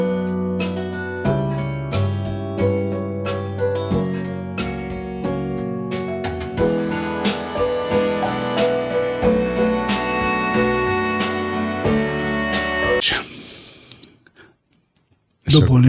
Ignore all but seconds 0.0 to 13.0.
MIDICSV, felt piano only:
0, 0, Header, 1, 2, 480
1, 0, Start_track
1, 0, Key_signature, 2, "minor"
1, 0, Tempo, 664452
1, 906, Time_signature, 4, 2, 24, 8
1, 5713, Tempo, 657895
1, 9429, End_track
2, 0, Start_track
2, 0, Title_t, "Felt piano"
2, 0, Program_c, 0, 0
2, 0, Control_c, 0, 64, 127
2, 0, Note_on_c, 0, 35, 49
2, 0, Note_on_c, 0, 47, 48
2, 0, Note_on_c, 0, 54, 52
2, 0, Note_on_c, 0, 59, 48
2, 0, Note_on_c, 0, 62, 55
2, 0, Note_on_c, 0, 66, 64
2, 0, Note_on_c, 0, 71, 66
2, 0, Note_on_c, 0, 74, 96
2, 0, Note_on_c, 0, 76, 76
2, 0, Note_on_c, 0, 78, 77
2, 399, Note_off_c, 0, 74, 0
2, 546, Note_off_c, 0, 54, 0
2, 548, Note_off_c, 0, 59, 0
2, 548, Note_off_c, 0, 62, 0
2, 550, Note_off_c, 0, 71, 0
2, 643, Note_off_c, 0, 66, 0
2, 876, Note_off_c, 0, 35, 0
2, 876, Note_off_c, 0, 47, 0
2, 896, Note_on_c, 0, 55, 59
2, 898, Note_on_c, 0, 49, 52
2, 898, Note_on_c, 0, 61, 53
2, 900, Note_on_c, 0, 37, 51
2, 900, Note_on_c, 0, 64, 53
2, 901, Note_on_c, 0, 73, 60
2, 902, Note_off_c, 0, 76, 0
2, 902, Note_on_c, 0, 76, 84
2, 912, Note_on_c, 0, 67, 61
2, 916, Control_c, 0, 64, 0
2, 917, Note_off_c, 0, 78, 0
2, 1064, Control_c, 0, 64, 127
2, 1382, Note_off_c, 0, 73, 0
2, 1392, Note_on_c, 0, 73, 77
2, 1396, Note_off_c, 0, 76, 0
2, 1500, Note_off_c, 0, 55, 0
2, 1501, Note_off_c, 0, 61, 0
2, 1502, Note_off_c, 0, 64, 0
2, 1836, Note_off_c, 0, 67, 0
2, 1851, Note_off_c, 0, 73, 0
2, 1856, Note_on_c, 0, 55, 58
2, 1860, Note_on_c, 0, 61, 51
2, 1861, Note_on_c, 0, 64, 54
2, 1862, Note_on_c, 0, 73, 61
2, 1874, Note_on_c, 0, 71, 71
2, 2097, Note_off_c, 0, 73, 0
2, 2108, Note_on_c, 0, 73, 75
2, 2115, Note_off_c, 0, 71, 0
2, 2341, Note_off_c, 0, 73, 0
2, 2352, Note_on_c, 0, 73, 79
2, 2459, Note_off_c, 0, 55, 0
2, 2462, Note_off_c, 0, 61, 0
2, 2462, Note_off_c, 0, 64, 0
2, 2590, Note_on_c, 0, 71, 66
2, 2593, Note_off_c, 0, 73, 0
2, 2787, Note_off_c, 0, 49, 0
2, 2788, Note_off_c, 0, 37, 0
2, 2819, Note_on_c, 0, 30, 52
2, 2819, Note_on_c, 0, 42, 51
2, 2819, Note_on_c, 0, 58, 58
2, 2819, Note_on_c, 0, 61, 55
2, 2822, Note_on_c, 0, 66, 52
2, 2825, Note_on_c, 0, 73, 64
2, 2828, Control_c, 0, 64, 0
2, 2831, Note_off_c, 0, 71, 0
2, 2832, Note_on_c, 0, 70, 65
2, 2968, Control_c, 0, 64, 127
2, 3421, Note_off_c, 0, 58, 0
2, 3421, Note_off_c, 0, 61, 0
2, 3422, Note_off_c, 0, 66, 0
2, 3423, Note_off_c, 0, 73, 0
2, 3775, Note_on_c, 0, 58, 65
2, 3781, Note_on_c, 0, 61, 62
2, 3784, Note_on_c, 0, 66, 64
2, 3785, Note_on_c, 0, 73, 75
2, 4243, Note_off_c, 0, 70, 0
2, 4257, Note_off_c, 0, 73, 0
2, 4268, Note_on_c, 0, 73, 59
2, 4381, Note_off_c, 0, 73, 0
2, 4388, Note_off_c, 0, 58, 0
2, 4391, Note_off_c, 0, 61, 0
2, 4391, Note_on_c, 0, 76, 55
2, 4392, Note_off_c, 0, 66, 0
2, 4503, Note_off_c, 0, 76, 0
2, 4517, Note_on_c, 0, 78, 56
2, 4722, Note_off_c, 0, 30, 0
2, 4722, Note_off_c, 0, 42, 0
2, 4738, Note_off_c, 0, 78, 0
2, 4753, Note_on_c, 0, 71, 76
2, 4761, Control_c, 0, 64, 0
2, 4762, Note_on_c, 0, 62, 56
2, 4765, Note_on_c, 0, 52, 56
2, 4765, Note_on_c, 0, 56, 66
2, 4766, Note_on_c, 0, 40, 53
2, 4768, Note_on_c, 0, 64, 57
2, 4773, Note_on_c, 0, 68, 64
2, 4879, Control_c, 0, 64, 127
2, 5358, Note_off_c, 0, 62, 0
2, 5360, Note_off_c, 0, 56, 0
2, 5361, Note_off_c, 0, 64, 0
2, 5453, Note_off_c, 0, 68, 0
2, 5456, Note_on_c, 0, 74, 99
2, 5460, Note_off_c, 0, 71, 0
2, 5471, Note_on_c, 0, 71, 68
2, 5707, Note_off_c, 0, 71, 0
2, 5709, Note_on_c, 0, 56, 70
2, 5713, Note_on_c, 0, 62, 61
2, 5714, Note_on_c, 0, 64, 61
2, 5718, Note_on_c, 0, 71, 75
2, 5944, Note_on_c, 0, 78, 97
2, 5946, Note_off_c, 0, 74, 0
2, 5957, Note_on_c, 0, 74, 74
2, 6178, Note_off_c, 0, 74, 0
2, 6191, Note_on_c, 0, 76, 95
2, 6196, Note_off_c, 0, 71, 0
2, 6196, Note_off_c, 0, 78, 0
2, 6207, Note_on_c, 0, 71, 76
2, 6313, Note_off_c, 0, 56, 0
2, 6316, Note_off_c, 0, 62, 0
2, 6316, Note_off_c, 0, 64, 0
2, 6423, Note_off_c, 0, 71, 0
2, 6439, Note_off_c, 0, 76, 0
2, 6441, Note_on_c, 0, 74, 79
2, 6453, Note_on_c, 0, 71, 64
2, 6650, Note_off_c, 0, 52, 0
2, 6651, Note_off_c, 0, 40, 0
2, 6664, Note_off_c, 0, 71, 0
2, 6671, Note_on_c, 0, 62, 60
2, 6672, Note_on_c, 0, 57, 69
2, 6673, Note_on_c, 0, 47, 57
2, 6673, Note_on_c, 0, 78, 63
2, 6674, Note_on_c, 0, 35, 57
2, 6675, Note_on_c, 0, 71, 78
2, 6680, Control_c, 0, 64, 0
2, 6682, Note_on_c, 0, 73, 84
2, 6684, Note_off_c, 0, 74, 0
2, 6694, Note_on_c, 0, 69, 69
2, 6819, Control_c, 0, 64, 127
2, 6907, Note_off_c, 0, 69, 0
2, 6911, Note_off_c, 0, 71, 0
2, 6922, Note_on_c, 0, 71, 83
2, 6924, Note_off_c, 0, 73, 0
2, 6931, Note_on_c, 0, 67, 56
2, 7272, Note_off_c, 0, 62, 0
2, 7273, Note_off_c, 0, 57, 0
2, 7274, Note_off_c, 0, 78, 0
2, 7606, Note_off_c, 0, 71, 0
2, 7611, Note_off_c, 0, 67, 0
2, 7626, Note_on_c, 0, 57, 74
2, 7630, Note_on_c, 0, 62, 70
2, 7631, Note_on_c, 0, 66, 75
2, 7633, Note_on_c, 0, 71, 83
2, 8231, Note_off_c, 0, 57, 0
2, 8233, Note_off_c, 0, 62, 0
2, 8233, Note_off_c, 0, 66, 0
2, 8234, Note_off_c, 0, 71, 0
2, 8562, Note_off_c, 0, 35, 0
2, 8562, Note_off_c, 0, 47, 0
2, 8580, Note_on_c, 0, 57, 70
2, 8581, Note_on_c, 0, 66, 68
2, 8583, Note_on_c, 0, 50, 58
2, 8583, Note_on_c, 0, 62, 68
2, 8584, Note_on_c, 0, 38, 60
2, 8586, Note_on_c, 0, 69, 87
2, 8589, Note_on_c, 0, 74, 77
2, 8601, Control_c, 0, 64, 0
2, 8718, Control_c, 0, 64, 127
2, 9188, Note_off_c, 0, 57, 0
2, 9188, Note_off_c, 0, 66, 0
2, 9189, Note_off_c, 0, 62, 0
2, 9192, Note_off_c, 0, 74, 0
2, 9301, Note_on_c, 0, 74, 97
2, 9330, Note_off_c, 0, 69, 0
2, 9333, Note_on_c, 0, 71, 70
2, 9429, Note_off_c, 0, 38, 0
2, 9429, Note_off_c, 0, 50, 0
2, 9429, Note_off_c, 0, 71, 0
2, 9429, Note_off_c, 0, 74, 0
2, 9429, End_track
0, 0, End_of_file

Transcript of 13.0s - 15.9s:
se. Dobolni